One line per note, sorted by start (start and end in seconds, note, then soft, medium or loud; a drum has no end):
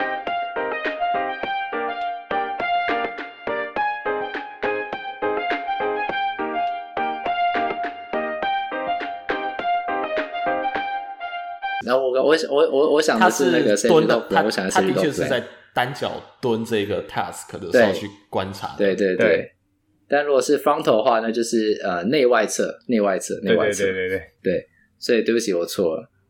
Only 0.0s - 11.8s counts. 0.00 0.29 D#2 medium
0.00 0.10 C4 medium
0.00 0.10 D#4 medium
0.00 0.10 G4 medium
0.00 0.13 G4 medium
0.00 0.13 C5 medium
0.00 0.14 D#5 loud
0.00 0.10 G5 medium
0.27 0.51 C2 loud
0.27 0.39 F5 medium
0.27 kick medium
0.27 closed hi-hat medium
0.42 muted nylon-string guitar stroke soft
0.56 0.68 C4 medium
0.56 0.68 D#4 medium
0.56 0.71 G4 medium
0.56 0.68 A#4 medium
0.56 0.72 C5 medium
0.56 0.72 D#5 medium
0.72 0.82 D#5 medium
0.72 cross-stick medium
0.85 snare loud
0.85 closed hi-hat medium
1.00 1.11 F5 medium
1.14 1.27 C2 loud
1.14 1.27 C4 medium
1.14 1.27 D#4 medium
1.14 1.30 G4 medium
1.14 1.27 G4 medium
1.14 1.30 C5 medium
1.14 1.30 D#5 loud
1.29 1.40 G5 medium
1.43 1.91 G1 loud
1.43 1.55 G5 loud
1.43 kick loud
1.43 closed hi-hat medium
1.72 1.85 A#3 medium
1.72 1.85 D4 medium
1.72 1.88 G4 medium
1.72 1.85 G4 medium
1.72 1.88 A#4 medium
1.72 1.88 D5 medium
1.88 1.99 F5 medium
2.01 closed hi-hat medium
2.30 2.55 D2 medium
2.30 2.43 A#3 medium
2.30 2.43 D4 medium
2.30 2.46 G4 medium
2.30 2.43 G4 medium
2.30 2.46 A#4 medium
2.30 2.47 D5 medium
2.30 2.43 G5 medium
2.30 kick medium
2.60 2.96 G1 loud
2.60 3.02 F5 loud
2.60 kick loud
2.60 closed hi-hat medium
2.75 muted nylon-string guitar stroke medium
2.88 3.01 A#3 medium
2.88 3.01 D4 medium
2.88 3.04 G4 medium
2.88 3.01 G4 medium
2.88 3.05 A#4 loud
2.88 3.05 D5 medium
2.88 snare loud
3.04 3.39 G1 medium
3.04 kick medium
3.04 cross-stick medium
3.18 snare medium
3.18 closed hi-hat medium
3.47 3.71 G1 loud
3.47 3.60 A#3 medium
3.47 3.60 D4 medium
3.47 3.63 G4 medium
3.47 3.63 A#4 medium
3.47 3.60 A#4 medium
3.47 3.59 D5 medium
3.47 3.63 D5 medium
3.47 kick medium
3.76 4.00 G#1 loud
3.76 3.89 G#5 loud
3.76 kick loud
3.76 closed hi-hat medium
4.05 4.18 C4 medium
4.05 4.21 D#4 medium
4.05 4.18 D#4 medium
4.05 4.21 G#4 medium
4.05 4.18 G#4 medium
4.05 4.21 C5 medium
4.21 4.55 G#1 medium
4.21 4.32 G5 medium
4.34 snare medium
4.34 closed hi-hat medium
4.63 4.88 C2 medium
4.63 4.76 C4 medium
4.63 4.79 D#4 medium
4.63 4.76 D#4 medium
4.63 4.79 G#4 medium
4.63 4.76 G#4 medium
4.63 4.80 C5 medium
4.63 4.76 G#5 medium
4.63 kick medium
4.63 snare loud
4.93 5.16 G#1 loud
4.93 5.05 G5 medium
4.93 kick medium
4.93 closed hi-hat medium
5.08 muted nylon-string guitar stroke soft
5.22 5.34 C4 medium
5.22 5.37 D#4 medium
5.22 5.34 D#4 medium
5.22 5.34 G#4 medium
5.22 5.38 G#4 medium
5.22 5.38 C5 loud
5.37 5.48 F5 medium
5.37 cross-stick medium
5.51 snare loud
5.51 closed hi-hat medium
5.67 5.77 G5 medium
5.80 5.93 G#1 medium
5.80 5.92 C4 medium
5.80 5.96 D#4 medium
5.80 5.92 D#4 medium
5.80 5.93 G#4 medium
5.80 5.96 G#4 medium
5.80 5.96 C5 medium
5.95 6.06 G#5 medium
6.09 6.57 D#2 loud
6.09 6.22 G5 loud
6.09 kick loud
6.09 closed hi-hat medium
6.38 6.54 A#3 medium
6.38 6.51 A#3 medium
6.38 6.51 D#4 medium
6.38 6.54 D#4 medium
6.38 6.51 G4 medium
6.38 6.54 G4 loud
6.54 6.65 F5 medium
6.67 closed hi-hat medium
6.97 7.27 A#1 medium
6.97 7.12 A#3 medium
6.97 7.09 A#3 medium
6.97 7.09 D#4 medium
6.97 7.13 D#4 loud
6.97 7.09 G4 medium
6.97 7.13 G4 loud
6.97 7.09 G5 medium
6.97 kick medium
7.26 7.62 D#2 loud
7.26 7.68 F5 loud
7.26 kick loud
7.26 closed hi-hat medium
7.41 muted nylon-string guitar stroke soft
7.55 7.67 A#3 medium
7.55 7.71 A#3 medium
7.55 7.67 D#4 medium
7.55 7.71 D#4 medium
7.55 7.67 G4 medium
7.55 7.71 G4 loud
7.55 snare loud
7.70 8.05 D2 medium
7.70 kick medium
7.70 cross-stick medium
7.84 snare medium
7.84 closed hi-hat medium
8.13 8.37 D2 medium
8.13 8.29 A#3 medium
8.13 8.26 A#3 medium
8.13 8.26 D#4 medium
8.13 8.29 D#4 loud
8.13 8.26 G4 medium
8.13 8.29 G4 loud
8.13 8.25 D#5 medium
8.13 kick loud
8.42 8.66 C2 loud
8.42 8.55 G5 loud
8.42 kick loud
8.42 closed hi-hat medium
8.71 8.84 C4 medium
8.71 8.87 D#4 medium
8.71 8.84 D#4 medium
8.71 8.84 G4 medium
8.71 8.87 G4 medium
8.71 8.88 C5 medium
8.87 9.32 C2 medium
8.87 8.98 F5 medium
9.01 snare medium
9.01 closed hi-hat medium
9.30 9.61 D#2 medium
9.30 9.42 C4 medium
9.30 9.45 D#4 medium
9.30 9.42 D#4 medium
9.30 9.42 G4 medium
9.30 9.46 G4 medium
9.30 9.46 C5 loud
9.30 9.42 G5 medium
9.30 kick medium
9.30 snare loud
9.59 9.83 C2 loud
9.59 9.71 F5 medium
9.59 kick loud
9.59 closed hi-hat medium
9.74 muted nylon-string guitar stroke soft
9.88 10.00 C4 medium
9.88 10.00 D#4 medium
9.88 10.03 D#4 medium
9.88 10.00 G4 medium
9.88 10.04 G4 medium
9.88 10.04 C5 medium
10.04 10.14 D#5 medium
10.04 cross-stick medium
10.17 snare loud
10.17 closed hi-hat medium
10.33 10.43 F5 medium
10.46 10.59 C2 medium
10.46 10.59 C4 medium
10.46 10.58 D#4 medium
10.46 10.62 D#4 medium
10.46 10.59 G4 medium
10.46 10.62 G4 medium
10.46 10.62 C5 loud
10.62 10.72 G5 medium
10.75 10.88 G5 loud
10.75 kick loud
10.75 snare medium
11.20 11.31 F5 medium
11.63 11.75 G5 medium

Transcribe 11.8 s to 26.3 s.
然后我我我我我想的是那个 sagittal plane，我想的是 sagittal plane。单脚蹲这个 task 的时候去观察，对对对，对。但如果是 frontal 的话，那就是呃内外侧、内外侧、内外侧，对对对对对，对。所以对不起，我错了。